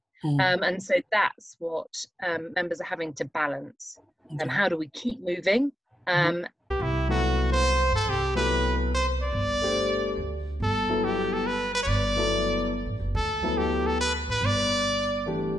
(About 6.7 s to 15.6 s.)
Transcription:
Already playing: G4
6.80 C2 E4
7.08 F#3 B3 E4 F#4 A4
7.52 C5
7.92 G2 A4
8.06 C2 G4
8.35 F#3 B3 E4 A4 B4
8.95 C5
9.22 D5
9.33 G1
9.62 A3 D4 G4 C5
10.17 D2
10.60 G1 A4
10.89 F#3 B3 E4 A4
11.04 G4
11.33 A4
11.47 B4
11.75 B4
11.83 G1 C#5
11.89 D5
12.16 F#3 B3 E4 A4
12.86 A1
13.00 F#1
13.14 D2 A4
13.43 F#3 B3 E4 A4
13.58 G4
13.87 A4
14.01 B4
14.27 A1 B4
14.41 G1
14.45 D5
15.26 E3 A3 D4 G4

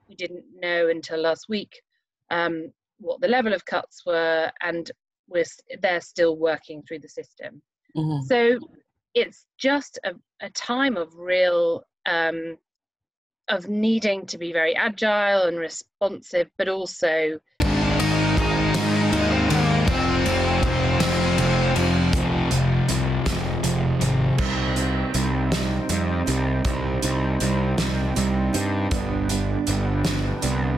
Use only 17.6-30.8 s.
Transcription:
Already playing: D4 A#4 D5
17.62 G#1 G#2 D#3 G#3 C4 G#5, kick, ride
17.99 G#1 G#2 D#3 G#3 D#4 D#5, ride
18.37 G#1 G#2 D#3 G#3 D#4 D#5, kick, ride
18.74 G#2 D#3 G#3, snare, ride
19.12 D#2 G#2 D#3 G#3, ride
19.31 C4 C5
19.49 D#2 G#2 D#3 G#3 A#3 A#4, ride
19.87 F1 F2 C3 F3 C4 F4 C5, kick, ride
20.25 F1 F2 C3 F3, ride
20.63 F1 F2 C3 F3, kick, ride
21.00 F1 F2 C3 F3, snare, ride
21.38 F1 F2 C3 F3, ride
21.76 F1 F2 C3 F3, ride
22.13 F1 F2 C3 F3, kick, closed hi-hat
22.51 F1 F2 C3 F3, closed hi-hat
22.88 C2 F2 C3 C4, closed hi-hat
23.25 F1 F2 C3 G#3, kick, snare, closed hi-hat
23.63 F1 F2 C3 F3, closed hi-hat
24.00 G#1 F2 C3 C4, closed hi-hat
24.38 C2 C3 G3 C4 D#4 C5 G5, kick, crash
24.76 G3 C4 D#4, closed hi-hat
25.13 C2 C3 G3 C4 D#4, closed hi-hat
25.52 G3 C4 D#4, snare, closed hi-hat
25.89 F2 C3 G3 C4 D#4, closed hi-hat
26.26 C2 G3 C4 D#4, closed hi-hat
26.65 C2 C3 G3 C4 D#4, kick, closed hi-hat
27.02 C2 G3 C4 D#4, closed hi-hat
27.40 C2 C3 G3 C4 D#4, closed hi-hat
27.77 C2 G3 C4 D#4, snare, closed hi-hat
28.15 C2 C3 G3 C4 D#4, closed hi-hat
28.53 G2 G3 C4 D#4, closed hi-hat
28.91 G1 G2 D3 G3 B3 D4 B4, kick, closed hi-hat
29.29 G3 B3 D4, closed hi-hat
29.66 G1 D3 G3 B3 D4, closed hi-hat
30.04 G3 B3 D4, snare, closed hi-hat
30.41 C2 D3 G3 B3 D4, closed hi-hat

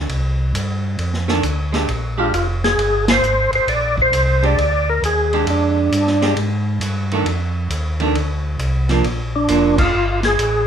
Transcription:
0.09 C2, ride
0.53 G2, hi-hat pedal, ride
0.98 F2, ride
1.14 snare
1.28 D#3 A3 D4, snare
1.43 D2, hi-hat pedal, ride
1.72 G#3 D4 G4, snare, ride
1.88 A#1, ride
2.18 G#3 D4 F4 G4
2.31 F1 F4, hi-hat pedal, ride
2.64 G#4, snare, ride
2.77 G1, ride
3.08 C5, snare, ride
3.21 G#1, hi-hat pedal
3.52 G#1 C5, ride
3.67 A#1 D5, ride
3.97 kick
4.02 C5
4.12 C2, hi-hat pedal, ride
4.42 G#3 D4 G4 D5, ride
4.57 D2, ride
4.89 A#4
5.02 D#2 G#4, hi-hat pedal, ride
5.33 G#3 D4 G4, ride
5.46 F2 D4, ride
5.91 G2, hi-hat pedal, ride
6.07 snare
6.22 G#3 D4 G4, snare, ride
6.36 G#2, ride
6.80 G2, hi-hat pedal, ride
7.11 D#3 A3 D4, ride
7.25 F2, ride
7.70 D#2, hi-hat pedal, ride
8.00 D#3 A3 D4, ride
8.13 D2, ride
8.58 C2, hi-hat pedal, ride
8.89 F3 A#3 D4, snare, ride
9.04 A#1, ride
9.36 D4
9.48 F1 F3 A#3 D4, hi-hat pedal, ride
9.78 F4, kick, crash
9.94 G1
10.23 G#4, snare, ride
10.38 A1, hi-hat pedal, ride

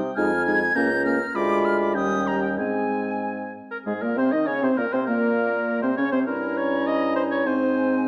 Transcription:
Already playing: C3 G5
0.16 F2 G#3 D#4 G#5 F6
0.46 G#3 D#4 G#6
0.75 C#2 A#3 C#4 A#5 G6
1.05 A#3 C#4 F6
1.35 D2 G#3 F4 B5 D6
1.65 F6
1.81 D6
1.95 D#2 G3 C#4 G5 D#6
2.27 A#5
2.43 G5
2.58 G#2 G#3 C4 G#5
3.71 A#4
3.86 G#2 G#3 G#4
4.01 A#2 A#3 A#4
4.16 C3 C4 C5
4.32 D#3 D#4 D#5
4.47 C#3 C#4 C#5
4.62 C3 C4 C5
4.77 A#2 A#3 A#4
4.92 C3 C4 C5
5.06 A#2 A#3 A#4
5.82 C3 C4 C5
5.97 C#3 C#4 C#5
6.12 C3 C4 C5
6.27 G2 C#4 E4 A#4 A#5
6.57 C#5
6.87 D#5
7.16 C5
7.31 C#5
7.45 G#2 C4 D#4 C5 G#5

